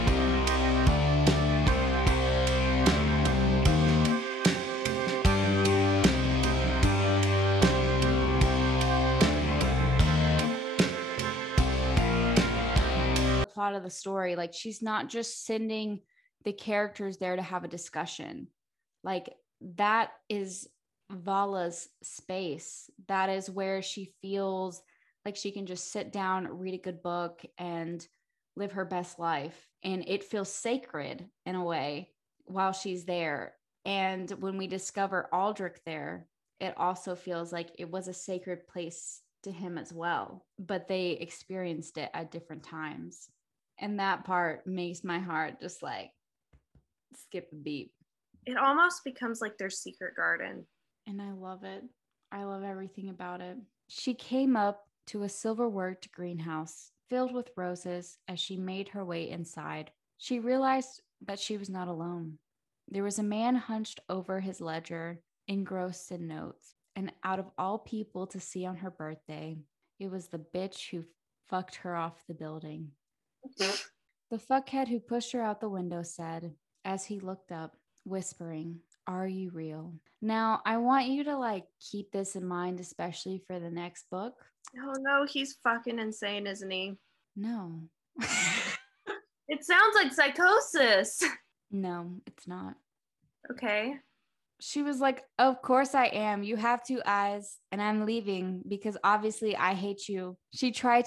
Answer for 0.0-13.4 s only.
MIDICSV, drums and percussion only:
0, 0, Header, 1, 2, 480
1, 0, Start_track
1, 0, Tempo, 792602
1, 1254, Time_signature, 4, 2, 24, 8
1, 8140, End_track
2, 0, Start_track
2, 0, Title_t, "Drums"
2, 45, Note_on_c, 9, 36, 101
2, 45, Note_on_c, 9, 51, 65
2, 105, Note_off_c, 9, 36, 0
2, 106, Note_off_c, 9, 51, 0
2, 166, Note_on_c, 9, 63, 65
2, 227, Note_off_c, 9, 63, 0
2, 286, Note_on_c, 9, 51, 88
2, 346, Note_off_c, 9, 51, 0
2, 525, Note_on_c, 9, 51, 62
2, 526, Note_on_c, 9, 36, 103
2, 585, Note_off_c, 9, 51, 0
2, 587, Note_off_c, 9, 36, 0
2, 764, Note_on_c, 9, 63, 62
2, 767, Note_on_c, 9, 51, 82
2, 772, Note_on_c, 9, 38, 107
2, 824, Note_off_c, 9, 63, 0
2, 827, Note_off_c, 9, 51, 0
2, 833, Note_off_c, 9, 38, 0
2, 1010, Note_on_c, 9, 36, 103
2, 1010, Note_on_c, 9, 64, 61
2, 1013, Note_on_c, 9, 51, 64
2, 1071, Note_off_c, 9, 36, 0
2, 1071, Note_off_c, 9, 64, 0
2, 1074, Note_off_c, 9, 51, 0
2, 1252, Note_on_c, 9, 36, 98
2, 1253, Note_on_c, 9, 51, 82
2, 1312, Note_off_c, 9, 36, 0
2, 1314, Note_off_c, 9, 51, 0
2, 1495, Note_on_c, 9, 51, 64
2, 1556, Note_off_c, 9, 51, 0
2, 1733, Note_on_c, 9, 51, 89
2, 1736, Note_on_c, 9, 64, 59
2, 1738, Note_on_c, 9, 38, 110
2, 1793, Note_off_c, 9, 51, 0
2, 1797, Note_off_c, 9, 64, 0
2, 1799, Note_off_c, 9, 38, 0
2, 1970, Note_on_c, 9, 51, 64
2, 1975, Note_on_c, 9, 64, 60
2, 2030, Note_off_c, 9, 51, 0
2, 2036, Note_off_c, 9, 64, 0
2, 2101, Note_on_c, 9, 63, 60
2, 2162, Note_off_c, 9, 63, 0
2, 2212, Note_on_c, 9, 51, 93
2, 2214, Note_on_c, 9, 36, 105
2, 2273, Note_off_c, 9, 51, 0
2, 2275, Note_off_c, 9, 36, 0
2, 2343, Note_on_c, 9, 38, 31
2, 2404, Note_off_c, 9, 38, 0
2, 2453, Note_on_c, 9, 51, 68
2, 2513, Note_off_c, 9, 51, 0
2, 2693, Note_on_c, 9, 51, 93
2, 2699, Note_on_c, 9, 38, 98
2, 2700, Note_on_c, 9, 63, 61
2, 2754, Note_off_c, 9, 51, 0
2, 2759, Note_off_c, 9, 38, 0
2, 2761, Note_off_c, 9, 63, 0
2, 2939, Note_on_c, 9, 51, 69
2, 2939, Note_on_c, 9, 64, 60
2, 3000, Note_off_c, 9, 51, 0
2, 3000, Note_off_c, 9, 64, 0
2, 3070, Note_on_c, 9, 38, 32
2, 3130, Note_off_c, 9, 38, 0
2, 3178, Note_on_c, 9, 36, 95
2, 3181, Note_on_c, 9, 51, 92
2, 3239, Note_off_c, 9, 36, 0
2, 3242, Note_off_c, 9, 51, 0
2, 3293, Note_on_c, 9, 63, 60
2, 3353, Note_off_c, 9, 63, 0
2, 3419, Note_on_c, 9, 64, 60
2, 3422, Note_on_c, 9, 51, 76
2, 3479, Note_off_c, 9, 64, 0
2, 3483, Note_off_c, 9, 51, 0
2, 3657, Note_on_c, 9, 51, 100
2, 3661, Note_on_c, 9, 64, 69
2, 3662, Note_on_c, 9, 38, 115
2, 3718, Note_off_c, 9, 51, 0
2, 3722, Note_off_c, 9, 64, 0
2, 3723, Note_off_c, 9, 38, 0
2, 3783, Note_on_c, 9, 63, 72
2, 3843, Note_off_c, 9, 63, 0
2, 3896, Note_on_c, 9, 51, 71
2, 3899, Note_on_c, 9, 64, 63
2, 3956, Note_off_c, 9, 51, 0
2, 3960, Note_off_c, 9, 64, 0
2, 4019, Note_on_c, 9, 63, 65
2, 4080, Note_off_c, 9, 63, 0
2, 4136, Note_on_c, 9, 36, 95
2, 4136, Note_on_c, 9, 51, 88
2, 4196, Note_off_c, 9, 51, 0
2, 4197, Note_off_c, 9, 36, 0
2, 4377, Note_on_c, 9, 51, 61
2, 4438, Note_off_c, 9, 51, 0
2, 4616, Note_on_c, 9, 51, 82
2, 4616, Note_on_c, 9, 63, 69
2, 4621, Note_on_c, 9, 38, 105
2, 4677, Note_off_c, 9, 51, 0
2, 4677, Note_off_c, 9, 63, 0
2, 4682, Note_off_c, 9, 38, 0
2, 4736, Note_on_c, 9, 63, 49
2, 4797, Note_off_c, 9, 63, 0
2, 4854, Note_on_c, 9, 64, 60
2, 4858, Note_on_c, 9, 51, 62
2, 4914, Note_off_c, 9, 64, 0
2, 4918, Note_off_c, 9, 51, 0
2, 4977, Note_on_c, 9, 64, 67
2, 5037, Note_off_c, 9, 64, 0
2, 5095, Note_on_c, 9, 36, 104
2, 5095, Note_on_c, 9, 51, 81
2, 5155, Note_off_c, 9, 51, 0
2, 5156, Note_off_c, 9, 36, 0
2, 5335, Note_on_c, 9, 51, 64
2, 5396, Note_off_c, 9, 51, 0
2, 5574, Note_on_c, 9, 64, 76
2, 5576, Note_on_c, 9, 51, 88
2, 5581, Note_on_c, 9, 38, 101
2, 5635, Note_off_c, 9, 64, 0
2, 5636, Note_off_c, 9, 51, 0
2, 5642, Note_off_c, 9, 38, 0
2, 5702, Note_on_c, 9, 63, 67
2, 5763, Note_off_c, 9, 63, 0
2, 5818, Note_on_c, 9, 51, 69
2, 5819, Note_on_c, 9, 64, 67
2, 5879, Note_off_c, 9, 51, 0
2, 5880, Note_off_c, 9, 64, 0
2, 5936, Note_on_c, 9, 63, 67
2, 5997, Note_off_c, 9, 63, 0
2, 6053, Note_on_c, 9, 36, 92
2, 6056, Note_on_c, 9, 51, 86
2, 6113, Note_off_c, 9, 36, 0
2, 6116, Note_off_c, 9, 51, 0
2, 6292, Note_on_c, 9, 51, 68
2, 6352, Note_off_c, 9, 51, 0
2, 6531, Note_on_c, 9, 63, 68
2, 6534, Note_on_c, 9, 51, 89
2, 6539, Note_on_c, 9, 38, 105
2, 6592, Note_off_c, 9, 63, 0
2, 6594, Note_off_c, 9, 51, 0
2, 6600, Note_off_c, 9, 38, 0
2, 6768, Note_on_c, 9, 64, 65
2, 6778, Note_on_c, 9, 51, 68
2, 6829, Note_off_c, 9, 64, 0
2, 6838, Note_off_c, 9, 51, 0
2, 7011, Note_on_c, 9, 36, 98
2, 7012, Note_on_c, 9, 51, 89
2, 7072, Note_off_c, 9, 36, 0
2, 7072, Note_off_c, 9, 51, 0
2, 7250, Note_on_c, 9, 36, 104
2, 7250, Note_on_c, 9, 51, 71
2, 7310, Note_off_c, 9, 51, 0
2, 7311, Note_off_c, 9, 36, 0
2, 7488, Note_on_c, 9, 51, 91
2, 7493, Note_on_c, 9, 38, 108
2, 7493, Note_on_c, 9, 64, 63
2, 7548, Note_off_c, 9, 51, 0
2, 7554, Note_off_c, 9, 38, 0
2, 7554, Note_off_c, 9, 64, 0
2, 7612, Note_on_c, 9, 63, 69
2, 7672, Note_off_c, 9, 63, 0
2, 7729, Note_on_c, 9, 36, 106
2, 7733, Note_on_c, 9, 64, 58
2, 7735, Note_on_c, 9, 51, 70
2, 7790, Note_off_c, 9, 36, 0
2, 7793, Note_off_c, 9, 64, 0
2, 7796, Note_off_c, 9, 51, 0
2, 7843, Note_on_c, 9, 63, 59
2, 7904, Note_off_c, 9, 63, 0
2, 7970, Note_on_c, 9, 51, 88
2, 8030, Note_off_c, 9, 51, 0
2, 8140, End_track
0, 0, End_of_file